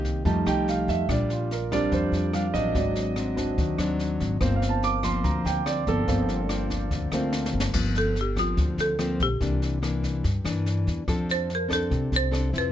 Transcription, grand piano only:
Already playing: D#3 A#3
0.25 G3 A3 D#4 A5
0.47 G5
0.69 F5
0.89 E5
1.12 D5
1.32 F4
1.52 A#4
1.71 G3 C4 D4 D5
1.94 C5
2.34 F5
2.54 D#5
2.75 F#3 C4 D5
3.36 F#3 C4 D4
4.41 F3 A#3 C4 C5
4.56 F5
4.69 A5
4.84 D6
5.04 C6
5.24 A#5
5.46 G5
5.67 D5
5.89 A4
6.07 F3 A#3 C4
7.13 F3 A3 A#3 C4

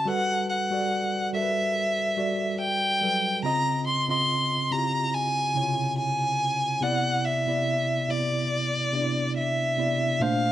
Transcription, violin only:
0.08 F#5
0.50 F#5
1.34 E5
2.61 G5
3.45 A#5
3.87 C6
4.10 C6
4.72 A#5
5.14 G#5
5.98 G#5
6.83 F#5
7.25 E5
8.10 D5
9.37 E5
10.21 F5

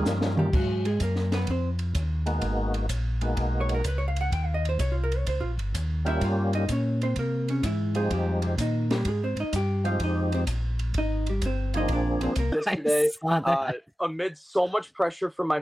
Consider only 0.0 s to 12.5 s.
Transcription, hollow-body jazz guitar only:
0.08 F3 F4
0.39 G3 G4
0.55 F#3 F#4
0.86 G#3 G#4
1.02 A#3 A#4
1.34 B3 B4
1.50 C4 C5
3.61 C#5
3.74 A#4
3.87 B4
3.98 C#5
4.08 F5
4.21 F#5
4.33 G5
4.46 F5
4.54 D#5
4.69 C5
4.80 C#5
4.92 F4
5.04 A#4
5.18 C#5
5.28 C5
5.40 F4
6.08 E4 E5
6.24 F4 F5
6.55 D#4 D#5
6.72 C#4 C#5
7.03 C4 C5
7.18 A#3 A#4
7.50 C#3 C#4
7.65 E3 E4
7.96 G#3 G#4
8.13 G3 G4
8.44 C3 C4
8.60 D#3 D#4
8.91 G3 G4
9.08 G#3 G#4
9.23 C4 C5
9.40 D#4 D#5
9.56 G4 G5
9.86 F4 F5
10.03 D#4 D#5
10.34 C4 C5
10.98 D#4 D#5
11.29 G3 G4
11.45 C4 C5
11.77 D#4 D#5
11.93 D4 D5
12.23 C4 C5
12.39 A#3 A#4

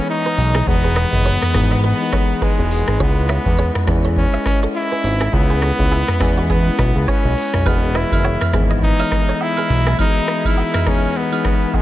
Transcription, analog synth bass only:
0.38 B1
0.67 E1
1.13 F#1
1.54 G#1
2.59 E1
2.88 G#1
3.00 C#2
3.46 E2
3.87 E2
5.04 G#1
5.33 C#2
5.79 C#2
6.20 E2
6.79 B1
6.96 C#2
7.25 B1
7.54 B1
7.66 E1
8.12 F#1
8.53 G#1
9.70 B1

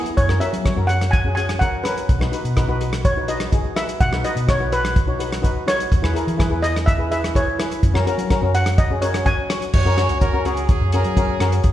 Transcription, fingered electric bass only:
0.17 F#2
0.53 F#3
0.77 F#2
2.09 B1
2.44 B2
2.69 B1
4.00 B1
4.36 B2
4.59 B1
5.91 E2
6.27 E3
6.51 E2
7.83 F#2
8.18 F#3
8.42 F#2
9.74 F#2
10.09 C#2
10.45 C#2
10.81 F#2
11.05 F#3
11.40 F#2
11.64 F#2

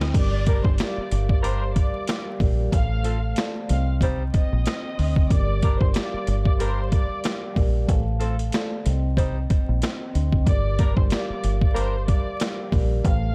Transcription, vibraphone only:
Already playing: C4 C5 D#5 G5
0.13 G3 G4 A#4 D5
0.77 G3 G4 A#4 E5
0.87 F5
2.38 G3 G4 A#4 D5
2.71 A3 A4 C5 F5
3.35 A3 A4 C5 D5
3.69 C4 C5 D#5
4.96 C4 C5 D#5 G5
5.29 G3 G4 A#4 D5
5.94 G3 G4 A#4 E5
6.03 F5
7.54 G3 G4 A#4 D5
7.87 A3 A4 C5 F5
8.51 A3 A4 C5 D5
8.85 C4 C5 D#5 G5
10.11 C4 C5 D#5 G5
10.45 G3 G4 A#4 D5
11.09 G3 G4 A#4 E5
11.19 F5
12.70 G3 G4 A#4 D5
13.03 A3 A4 C5 F5

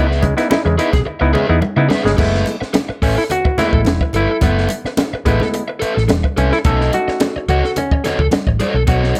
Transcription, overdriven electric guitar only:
Already playing: G4 A#4 E5
0.06 G#4 B4
0.38 muted overdriven electric guitar stroke
0.51 muted overdriven electric guitar stroke
0.66 muted overdriven electric guitar stroke
0.78 G#4 B4 E5
0.93 muted overdriven electric guitar stroke
1.05 muted overdriven electric guitar stroke
1.20 muted overdriven electric guitar stroke
1.33 G#4 B4 E5
1.48 muted overdriven electric guitar stroke
1.62 muted overdriven electric guitar stroke
1.76 muted overdriven electric guitar stroke
1.89 G#4 B4 E5
2.04 muted overdriven electric guitar stroke
2.17 A4 B4 E5
2.61 muted overdriven electric guitar stroke
2.73 muted overdriven electric guitar stroke
2.89 muted overdriven electric guitar stroke
3.02 A4 B4 E5
3.17 muted overdriven electric guitar stroke
3.30 muted overdriven electric guitar stroke
3.45 muted overdriven electric guitar stroke
3.58 A4 B4 E5
3.73 muted overdriven electric guitar stroke
3.87 muted overdriven electric guitar stroke
4.01 muted overdriven electric guitar stroke
4.14 A4 B4 E5
4.30 muted overdriven electric guitar stroke
4.42 A4 B4 E5
4.86 muted overdriven electric guitar stroke
4.99 muted overdriven electric guitar stroke
5.14 muted overdriven electric guitar stroke
5.26 A4 B4 E5
5.42 muted overdriven electric guitar stroke
5.54 muted overdriven electric guitar stroke
5.68 muted overdriven electric guitar stroke
5.80 A4 B4 E5
5.95 muted overdriven electric guitar stroke
6.08 muted overdriven electric guitar stroke
6.24 muted overdriven electric guitar stroke
6.37 A4 B4 E5
6.51 muted overdriven electric guitar stroke
6.65 A4 C#5 D#5
7.08 muted overdriven electric guitar stroke
7.21 muted overdriven electric guitar stroke
7.36 muted overdriven electric guitar stroke
7.49 A4 C#5 D#5
7.64 muted overdriven electric guitar stroke
7.77 muted overdriven electric guitar stroke
7.92 muted overdriven electric guitar stroke
8.04 A4 C#5 D#5
8.20 muted overdriven electric guitar stroke
8.33 muted overdriven electric guitar stroke
8.47 muted overdriven electric guitar stroke
8.60 A4 C#5 D#5
8.75 muted overdriven electric guitar stroke
8.87 A4 C#5 D#5

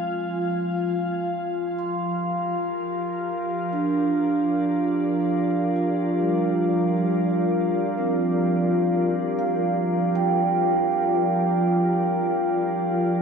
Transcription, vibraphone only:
1.79 C6
3.73 D4
5.76 F4
6.21 G3
6.98 G3
7.98 C4
9.39 F5
10.15 G5

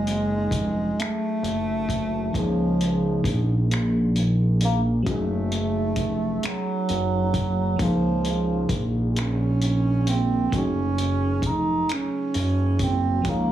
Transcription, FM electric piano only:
Already playing: F#3 C#4 D#4 G#4
2.31 D#3 A#3
2.35 F3 C#4 D#4 G#4
5.03 F#3 A3
5.07 C#4 D#4 G#4
7.76 F3 A#3
7.81 C#3 D#4 G#4
10.50 C#3 F#3 A3
10.56 D#4 G#4
13.22 F3 A#3 C#4
13.28 D#4 G#4

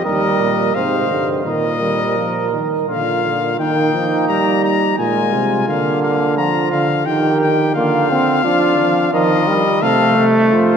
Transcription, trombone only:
0.06 G3
0.76 C3
1.11 D3
1.46 D#3
1.82 G3
2.17 F3
2.53 D#3
2.89 D3
3.24 D3
3.59 A#3
4.99 G#3
5.69 A#3
6.38 F3
7.08 D#3
7.76 A#3
8.11 C4
8.45 D4
9.14 F3
9.48 G3
9.83 A3

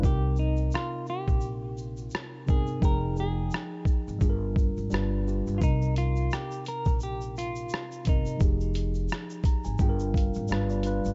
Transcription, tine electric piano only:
0.01 C3 C4 D#4
0.05 A#4
2.47 C3 C4 D#4 A#4
2.80 F3 D#4 G#4 G5
4.19 G3 D4 F4 G#4
4.30 A#4
4.90 G3 D4 F4 B4
5.24 G3 D4 F4 G4
5.60 C3 C4 D#4 A#4
8.05 C3 C4 D#4 A#4
8.37 F3 D#4 G4
8.41 G#4
9.46 A#5
9.65 G#5
9.79 G3 D4 F4 G#4 G5
9.89 A#4
10.15 F5
10.49 G3 D4 F4 F5
10.53 B4
10.70 D5
10.83 G3 D4 F4 B4

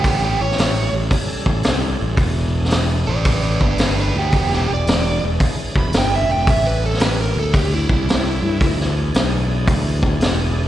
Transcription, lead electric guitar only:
0.07 B3 G4
0.24 B3 G4
0.41 C#5
3.07 B4 D5
3.26 B4 D5
3.43 B4 D5
3.62 D4 B4
3.80 D4 B4
4.00 D4 B4
4.18 B3 G4
4.35 B3 G4
4.55 B3 G4
4.74 D5
5.79 B5
5.98 G5
6.16 E5
6.32 G5
6.50 E5
6.67 B4
6.86 A4
7.03 B4
7.21 A#4
7.40 A4
7.54 G4
7.74 E4

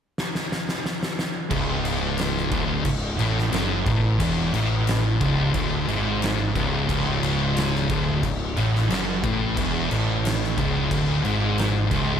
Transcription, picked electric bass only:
1.51 C#1
2.51 D1
2.85 C#1
3.19 A1
3.53 F#1
3.87 A1
4.21 E1
4.54 A1
5.21 C#1
5.55 D1
5.88 G#1
6.56 C#1
6.90 C#1
7.90 D1
8.23 C#1
8.58 A1
8.91 F#1
9.24 A1
9.57 E1
9.92 A1
10.58 C#1
10.91 D1
11.25 G#1
11.92 C#1

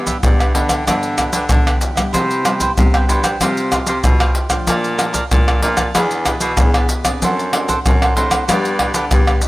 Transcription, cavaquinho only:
0.06 D4 G4 B4 E5
0.39 G4 B4 E5
0.54 D4 G4 B4 E5
0.70 G4 B4 E5
0.87 D4 G4 B4 E5
1.19 D4 G4 B4 E5
1.34 D4 G4 B4 E5
1.67 G4 B4 E5
1.96 G4 B4 E5
2.13 E4 B4 C5 G5
2.44 E4 B4 C5 G5
2.61 E4 B4 C5 G5
2.95 B4 C5 G5
3.09 E4 B4 C5 G5
3.24 B4 C5 G5
3.41 F4 G4 C5 F5
3.73 F4 G4 C5 F5
3.88 F4 G4 C5 F5
4.21 G4 C5 F5
4.50 G4 C5 F5
4.68 A#4 D5 F5 A5
4.97 A#4 D5 F5 A5
5.13 A#4 D5 F5 A5
5.48 D5 F5 A5
5.62 A#4 D5 F5 A5
5.78 D5 F5 A5
5.95 E4 G#4 B4 D5
6.26 E4 G#4 B4 D5
6.42 E4 G#4 B4 D5
6.75 G#4 B4 D5
7.04 G#4 B4 D5
7.23 D4 A4 C5 F#5
7.53 D4 A4 C5 F#5
7.68 D4 A4 C5 F#5
8.02 A4 C5 F#5
8.16 D4 A4 C5 F#5
8.31 A4 C5 F#5
8.48 D4 G4 B4 D5
8.80 D4 G4 B4 D5
8.95 D4 G4 B4 D5
9.29 G4 B4 D5

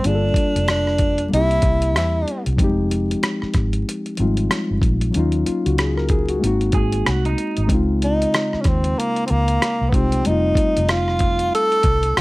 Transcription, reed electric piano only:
0.00 G3 A#3 D4
0.06 F4 G#4
0.15 A4
1.28 G3 A#3 C4
1.34 D#4 G4
1.41 E4
2.56 F3 G3 C4
2.62 G#3 D#4 G4
4.17 F3 G3 C4 D#4
4.21 G#3 F4
5.11 F#3 A#3
5.15 C#4 D#4
5.19 F4
5.47 F4
5.66 F#4
5.79 G#4
5.97 A#4
6.11 G#4
6.29 F#4
6.39 G#3 A#3 C4
6.45 D#4 F#4
7.66 G#3 C4
7.70 C#3 D#4
7.74 F4
9.92 G#3 C4 D#4 F4
9.96 G4
10.22 G3 A3
10.26 C4 D#4 F4

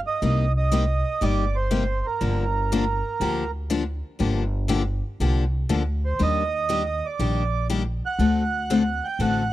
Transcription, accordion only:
0.07 D#5
0.58 D#5
1.23 D5
1.56 C5
2.06 A#4
6.05 C5
6.23 D#5
7.06 D5
8.06 F#5
9.04 G5
9.22 F#5

